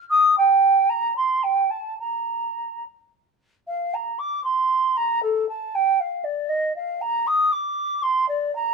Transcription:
0.10 0.35 D#6 medium
0.37 0.91 G5 medium
0.89 1.16 A#5 medium
1.16 1.44 C6 medium
1.43 1.72 G5 medium
1.70 1.99 A5 medium
2.00 2.83 A#5 medium
3.67 3.95 F5 medium
3.94 4.20 A#5 medium
4.18 4.43 D6 medium
4.44 4.98 C6 medium
4.96 5.22 A#5 medium
5.22 5.48 A4 medium
5.49 5.76 A5 medium
5.75 6.01 G5 medium
6.00 6.25 F5 medium
6.24 6.50 D5 medium
6.49 6.74 D#5 medium
6.76 7.02 F5 medium
7.01 7.28 A#5 medium
7.27 7.53 D#6 medium
7.52 8.04 D6 medium
8.02 8.28 C6 medium
8.28 8.54 D5 medium
8.55 8.74 A#5 medium

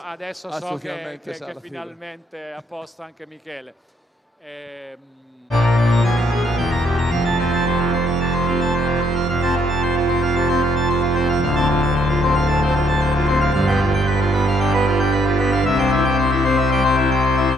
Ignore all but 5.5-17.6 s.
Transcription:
5.50 6.01 A#1 loud
5.50 6.01 A#2 medium
5.50 5.75 A#3 medium
5.50 5.63 D5 medium
5.64 5.76 A#4 medium
5.78 5.90 D5 medium
5.91 6.03 A#5 medium
6.04 6.56 B1 medium
6.04 6.56 B2 medium
6.04 6.16 G#5 loud
6.18 6.30 F5 medium
6.30 6.43 G#4 medium
6.44 6.56 F5 medium
6.57 7.10 E1 medium
6.57 7.10 E2 medium
6.57 6.70 G5 medium
6.71 6.83 A#5 medium
6.84 6.97 G4 medium
6.98 7.10 A#5 medium
7.11 9.24 F1 medium
7.11 9.24 F2 medium
7.11 7.23 F5 medium
7.25 7.37 A5 medium
7.39 7.63 C4 medium
7.39 7.51 F4 medium
7.53 7.65 A5 medium
7.66 7.90 C3 medium
7.66 7.78 C5 medium
7.80 7.92 F4 medium
7.93 8.05 C5 medium
8.06 8.19 F5 medium
8.20 8.45 C3 medium
8.20 8.32 A5 medium
8.33 8.46 C5 medium
8.47 8.72 C4 medium
8.47 8.59 F4 medium
8.61 8.73 A5 medium
8.74 8.99 C3 medium
8.74 8.87 C5 medium
8.87 9.00 F4 medium
9.01 9.13 C5 medium
9.15 9.27 F5 medium
9.29 11.38 F1 medium
9.29 11.38 F2 medium
9.29 9.41 F5 medium
9.42 9.54 C4 medium
9.42 9.54 A5 medium
9.56 9.68 F4 medium
9.69 9.81 A5 medium
9.82 9.95 C5 medium
9.95 10.08 F4 medium
10.08 10.21 C4 medium
10.08 10.21 C5 medium
10.22 10.34 F5 medium
10.36 10.48 C3 medium
10.36 10.48 A5 medium
10.49 10.61 C4 medium
10.49 10.61 C5 medium
10.62 10.74 F4 medium
10.76 10.88 A5 medium
10.90 11.01 C5 medium
11.02 11.14 F4 medium
11.15 11.27 C4 medium
11.15 11.27 C5 medium
11.29 11.40 F5 medium
11.42 13.50 D1 medium
11.42 13.50 D2 medium
11.42 11.54 F5 medium
11.55 11.67 C4 medium
11.55 11.67 A5 medium
11.69 11.81 F4 medium
11.82 11.94 A5 medium
11.95 12.07 C5 medium
12.09 12.20 F4 medium
12.23 12.34 C4 medium
12.23 12.34 C5 medium
12.35 12.47 F5 medium
12.47 12.60 A2 medium
12.47 12.60 A5 medium
12.62 12.74 C4 medium
12.62 12.74 C5 medium
12.75 12.86 F4 medium
12.88 13.00 A5 medium
13.00 13.13 C5 medium
13.14 13.26 F4 medium
13.28 13.40 C4 medium
13.28 13.39 C5 medium
13.41 13.52 F5 medium
13.54 15.62 G1 medium
13.54 15.62 G2 medium
13.54 13.66 F5 medium
13.67 13.79 B3 medium
13.67 13.79 G5 loud
13.80 13.92 F4 medium
13.94 14.06 G5 medium
14.07 14.19 B4 medium
14.20 14.32 F4 medium
14.33 14.45 B3 medium
14.33 14.45 B4 medium
14.47 14.59 F5 medium
14.60 14.72 D3 medium
14.60 14.72 G5 medium
14.74 14.86 B3 medium
14.74 14.85 B4 medium
14.87 14.99 F4 medium
14.99 15.11 G5 medium
15.12 15.24 B4 medium
15.25 15.37 F4 medium
15.39 15.51 B3 medium
15.39 15.51 B4 medium
15.52 15.64 F5 medium
15.65 17.58 C2 loud
15.65 17.58 C3 medium
15.65 15.77 E5 medium
15.78 15.90 C4 medium
15.78 15.90 G5 loud
15.92 16.03 E4 medium
16.04 16.16 G5 medium
16.19 16.30 C5 medium
16.31 16.43 E4 medium
16.45 16.56 C4 medium
16.45 16.56 C5 medium
16.57 16.69 E5 medium
16.71 16.83 G3 medium
16.71 16.83 G5 medium
16.84 16.96 C4 medium
16.84 16.96 C5 medium
16.97 17.09 E4 medium
17.11 17.22 G5 medium
17.24 17.35 C5 medium
17.37 17.48 E4 medium
17.51 17.58 C4 medium
17.51 17.58 C5 medium

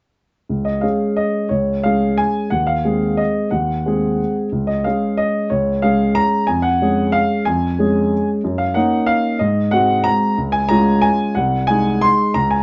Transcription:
0.49 0.82 C#2 soft
0.65 0.82 D#5 medium
0.81 1.47 G#3 soft
0.81 1.47 C#4 soft
0.81 1.47 G#4 soft
0.81 1.16 F5 medium
1.16 1.50 D#5 medium
1.49 1.83 C#2 soft
1.49 1.83 C#5 medium
1.83 2.48 G#3 soft
1.83 2.49 C#4 soft
1.83 2.49 G#4 soft
1.83 2.18 F5 medium
2.17 2.52 G#5 medium
2.50 2.84 D#2 soft
2.50 2.67 F#5 medium
2.67 3.18 F5 medium
2.85 3.49 G#3 soft
2.85 3.49 C4 soft
2.85 3.49 G#4 soft
3.17 3.52 D#5 medium
3.51 3.84 D#2 soft
3.51 4.35 F#5 medium
3.86 4.48 G#3 soft
3.86 4.48 C4 soft
3.86 4.49 G#4 soft
4.52 4.84 C#2 soft
4.67 4.84 D#5 medium
4.84 5.47 G#3 soft
4.84 5.48 C#4 soft
4.84 5.48 G#4 soft
4.84 5.18 F5 medium
5.17 5.50 D#5 medium
5.50 5.82 C#2 soft
5.50 5.83 C#5 medium
5.82 6.44 G#3 soft
5.82 6.45 C#4 soft
5.82 6.45 G#4 soft
5.82 6.16 F5 medium
6.15 6.48 A#5 medium
6.47 6.79 F2 soft
6.47 6.63 G#5 medium
6.62 7.13 F#5 medium
6.82 7.43 G#3 soft
6.82 7.43 C#4 soft
6.82 7.43 G#4 soft
7.12 7.46 F5 medium
7.45 7.78 F2 soft
7.45 8.27 G#5 medium
7.79 8.40 G#3 soft
7.79 8.40 C#4 soft
7.79 8.40 G#4 soft
8.44 8.75 F#2 soft
8.58 8.75 F5 medium
8.74 9.36 A#3 soft
8.74 9.36 C#4 soft
8.74 9.36 D#4 soft
8.74 9.08 F#5 medium
9.06 9.39 F5 medium
9.39 9.71 G#2 soft
9.39 9.72 D#5 medium
9.71 10.34 G#3 soft
9.71 10.34 C4 soft
9.71 10.35 F#4 soft
9.71 10.05 F#5 medium
10.04 10.37 A#5 medium
10.38 10.69 C#2 soft
10.52 10.70 G#5 medium
10.69 11.33 G#3 soft
10.69 11.33 C#4 soft
10.69 11.33 F4 soft
10.69 11.03 A#5 medium
11.01 11.35 G#5 medium
11.35 11.68 C2 soft
11.35 11.68 F#5 medium
11.67 12.32 G#3 soft
11.67 12.32 D#4 soft
11.67 12.32 G#4 soft
11.67 12.02 G#5 medium
12.01 12.35 C6 medium
12.34 12.62 C#2 soft
12.34 12.51 A#5 medium
12.51 12.62 G#5 medium

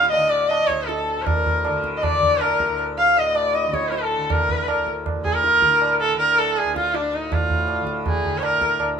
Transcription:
0.00 0.66 D2 medium
0.00 1.17 A2 medium
0.00 0.17 D3 medium
0.00 0.22 F5 medium
0.00 tabla te medium
0.11 0.31 D#5 medium
0.11 tabla tin medium
0.17 1.68 D3 medium
0.22 0.41 D#5 medium
0.30 0.50 D5 medium
0.30 tabla na soft
0.39 0.59 D5 medium
0.49 0.68 D#5 medium
0.49 tabla na medium
0.60 0.99 D#5 medium
0.66 2.67 D2 medium
0.66 0.88 C#5 medium
0.70 tabla ke medium
0.87 1.23 A4 medium
0.87 tabla te medium
0.99 1.34 A4 medium
1.08 tabla te medium
1.17 3.16 A2 medium
1.21 1.83 A#4 medium
1.21 1.27 C#5 medium
1.27 tabla na loud
1.27 tabla ge medium
1.36 1.89 A#4 medium
1.46 tabla ge medium
1.65 2.18 D3 medium
1.65 tabla na medium
1.84 tabla ke soft
1.97 2.04 D#5 medium
2.02 2.42 D5 medium
2.02 tabla na medium
2.02 tabla ge medium
2.12 2.51 D5 medium
2.18 3.66 D3 medium
2.22 tabla ge medium
2.40 2.79 A#4 medium
2.40 tabla na medium
2.49 2.85 A#4 medium
2.60 tabla ke medium
2.67 4.65 D2 medium
2.79 tabla na medium
2.98 3.19 F5 loud
2.98 tabla te medium
3.07 3.27 F5 medium
3.16 5.14 A2 medium
3.16 3.38 D#5 medium
3.16 tabla tin medium
3.26 3.46 D#5 medium
3.35 3.56 D5 medium
3.35 tabla na medium
3.44 3.64 D5 medium
3.55 3.75 D#5 medium
3.55 tabla te medium
3.63 4.16 D3 medium
3.63 4.03 D#5 medium
3.63 tabla te medium
3.74 3.93 C#5 medium
3.74 tabla ke medium
3.83 tabla te medium
3.92 4.32 A4 medium
3.92 tabla te medium
4.01 4.41 A4 medium
4.11 tabla te medium
4.16 5.64 D3 medium
4.30 4.87 A#4 medium
4.30 tabla na medium
4.30 tabla ge medium
4.39 4.92 A#4 medium
4.49 tabla ge medium
4.65 6.63 D2 medium
4.65 tabla na medium
4.87 tabla ke soft
5.06 tabla na medium
5.06 tabla ge medium
5.14 7.13 A2 medium
5.24 5.35 G#4 medium
5.24 tabla ge medium
5.33 5.43 G#4 medium
5.33 5.90 A#4 loud
5.43 5.96 A#4 medium
5.43 tabla te medium
5.54 tabla te medium
5.62 6.14 D3 medium
5.62 tabla ke medium
5.71 tabla te medium
5.82 tabla na medium
6.00 6.18 A4 medium
6.00 tabla te medium
6.14 7.81 D3 soft
6.19 6.40 A#4 medium
6.19 tabla tin medium
6.38 6.59 A4 medium
6.38 tabla na medium
6.57 6.76 G#4 medium
6.57 tabla na medium
6.64 8.77 D2 medium
6.76 6.97 F4 medium
6.76 tabla ke medium
6.94 7.16 D4 medium
6.94 tabla te medium
7.13 7.31 A2 soft
7.13 7.35 D#4 medium
7.13 tabla te medium
7.31 8.99 A2 medium
7.31 7.88 F4 medium
7.31 tabla na medium
7.31 tabla ge medium
7.50 tabla ge medium
7.68 tabla na medium
7.81 8.29 D3 medium
7.87 tabla ke medium
8.06 8.40 G#4 medium
8.06 tabla na medium
8.06 tabla ge medium
8.25 tabla ge medium
8.29 8.99 D3 soft
8.38 8.45 C#5 medium
8.43 8.80 A#4 medium
8.43 tabla na medium
8.62 tabla ke medium
8.77 8.99 D2 medium
8.77 tabla na medium

